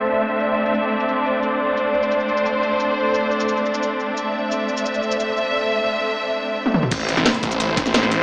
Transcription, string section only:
\new Staff \with { instrumentName = "String section" } { \time 4/4 \key a \minor \tempo 4 = 175 << { e''1 | c''1~ | c''1 | e''1~ |
e''1 | c''1 | } \\ { <a c' d'>1~ | <a c' d'>1~ | <a c' d'>1~ | <a c' d'>1~ |
<a c' d'>1 | <a c' e'>1 | } >> }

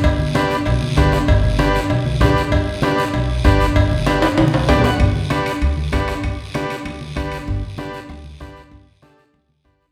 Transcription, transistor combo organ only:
\new Staff \with { instrumentName = "Transistor combo organ" } { \time 4/4 \key g \major \tempo 4 = 194 r4 <d' g' b'>8 r4. <d' g' b'>8 r8 | r4 <d' g' b'>8 r4. <d' g' b'>8 r8 | r4 <d' g' b'>8 r4. <d' g' b'>8 r8 | r4 <d' g' b'>8 r4. <d' g' b' d''>8 fis''8 |
r4 <d' g' b'>8 r4. <d' g' b'>8 r8 | r4 <d' g' b'>8 r4. <d' g' b'>8 r8 | r4 <d' g' b'>8 r4. <d' g' b'>8 r8 | r4 <d' g' a'>8 r4. <d' g' b'>8 r8 | }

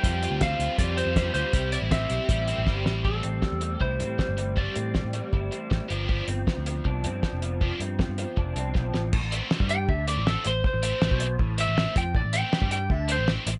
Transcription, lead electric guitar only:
\new Staff \with { instrumentName = "Lead electric guitar" } { \time 4/4 \key a \minor \tempo 4 = 159 g''4 f''4 d''8 c''4 c''8~ | c''8 d''8 e''2 r4 | a'2 c''2 | d''2.~ d''8 r8 |
r1 | r1 | r4. g''8 e''8 d''8 a'8 c''8 | c''2 r8 e''4 g''8 |
d''8 g''4 g''8 e''8 c''8 r4 | }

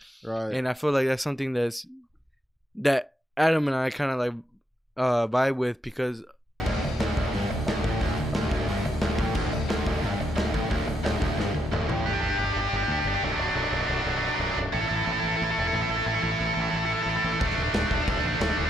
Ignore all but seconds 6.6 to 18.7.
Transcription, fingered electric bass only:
\new Staff \with { instrumentName = "Fingered electric bass" } { \clef bass \time 4/4 \key d \major \tempo 4 = 179 d,,8 d,,8 d,,8 d,,8 g,,8 d,,8 d,,8 a,,8 | d,,8 d,,8 d,,8 d,,8 g,,8 d,,8 d,,8 a,,8 | d,,8 d,,8 d,,8 d,,8 g,,8 d,,8 d,,8 a,,8 | d,,8 d,,8 d,,8 d,,8 g,,8 d,,8 d,,8 a,,8 |
g,,8 g,,8 g,,8 g,,8 g,,8 d,8 g,,8 b,,,8 | b,,,8 b,,,8 b,,,8 b,,,8 b,,,4 b,,,8 b,,,8 | a,,8 a,,8 a,,8 a,,8 a,,8 e,,8 a,,8 a,,8 | a,,8 a,,8 a,,8 a,,8 a,,4 a,,8 a,,8 |
d,,8 d,,8 d,,8 d,,8 d,,8 a,,8 d,,8 d,,8 | }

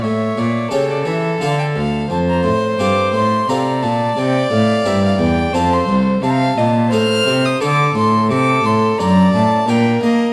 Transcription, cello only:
\new Staff \with { instrumentName = "Cello" } { \clef bass \time 3/4 \key f \major \tempo 4 = 87 a,8 bes,8 cis8 e8 d8 d,8 | f,8 a,8 g,8 a,8 c8 bes,8 | c8 a,8 g,8 e,8 f,8 c,8 | \key d \phrygian c8 bes,8 a,8 c8 d8 a,8 |
c8 a,8 fis,8 a,8 bes,8 bes8 | }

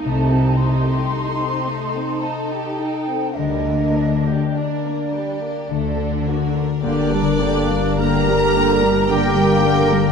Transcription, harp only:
\new Staff \with { instrumentName = "Harp" } { \time 3/4 \key g \minor \tempo 4 = 53 <c ees' ees'' g''>8 a8 g'8 a'8 ees''8 a'8 | d8 d'8 bes'8 d''8 d8 <d' fis'>8 | \tuplet 3/2 { g,8 d8 bes8 d'8 g'8 d'8 d8 bes8 d8 } | }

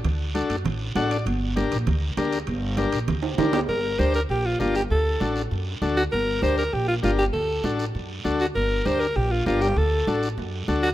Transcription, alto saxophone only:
\new Staff \with { instrumentName = "Alto saxophone" } { \time 4/4 \key g \minor \tempo 4 = 197 r1 | r1 | r2. r8 g'8 | bes'4 c''8 bes'8 g'8 f'8 f'8 g'8 |
a'4. r2 fis'8 | bes'4 c''8 bes'8 g'8 f'8 f'8 g'8 | a'4. r2 fis'8 | bes'4 c''8 bes'8 g'8 f'8 f'8 g'8 |
a'4. r2 fis'8 | }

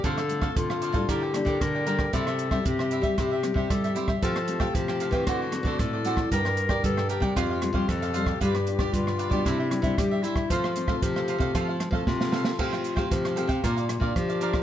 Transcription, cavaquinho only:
\new Staff \with { instrumentName = "Cavaquinho" } { \time 4/4 \key f \major \tempo 4 = 115 <d' a' c'' f''>16 <a' c'' f''>8 <a' c'' f''>8 <a' c'' f''>16 <d' a' c'' f''>16 <a' c'' f''>16 <d' bes' d'' g''>16 <bes' d'' g''>16 r16 <bes' d'' g''>8 <bes' d'' g''>16 <d' bes' d'' g''>16 <bes' d'' g''>16 | <e' g' c'' e''>16 <g' c'' e''>8 <g' c'' e''>8 <g' c'' e''>16 <e' g' c'' e''>16 <g' c'' e''>16 <e' g' c'' e''>16 <g' c'' e''>16 r16 <g' c'' e''>8 <g' c'' e''>16 <e' g' c'' e''>16 <g' c'' e''>16 | <a' c'' f'' g''>16 <c'' f'' g''>8 <c'' f'' g''>8 <c'' f'' g''>16 <a' c'' f'' g''>16 <c'' f'' g''>16 <fis' a' c'' d''>16 <a' c'' d''>16 r16 <a' c'' d''>8 <a' c'' d''>16 <fis' a' c'' d''>16 <a' c'' d''>16 | <d' bes' d'' g''>16 <bes' d'' g''>8 <bes' d'' g''>8 <bes' d'' g''>16 <d' bes' d'' g''>16 <bes' d'' g''>16 <f' g' c'' f''>16 <g' c'' f''>16 r16 <g' c'' f''>8 <g' c'' f''>16 <f' g' c'' f''>16 <g' c'' f''>16 |
<f' g' b' d''>16 <g' b' d''>8 <g' b' d''>8 <g' b' d''>16 <f' g' b' d''>16 <g' b' d''>16 <d' g' c'' e''>16 <g' c'' e''>16 r16 <g' c'' e''>8 <g' c'' e''>16 <d' g' c'' e''>16 <g' c'' e''>16 | <f' a' c'' f''>16 <a' c'' f''>8 <a' c'' f''>8 <a' c'' f''>16 <f' a' c'' f''>16 <a' c'' f''>16 <f' a' c'' f''>16 <a' c'' f''>16 r16 <a' c'' f''>8 <a' c'' f''>16 <f' a' c'' f''>16 <a' c'' f''>16 | <a' c'' f'' g''>16 <c'' f'' g''>8 <c'' f'' g''>8 <c'' f'' g''>16 <a' c'' f'' g''>16 <c'' f'' g''>16 <d' bes' d'' f''>16 <bes' d'' f''>16 r16 <bes' d'' f''>8 <bes' d'' f''>16 <d' bes' d'' f''>16 <bes' d'' f''>16 | }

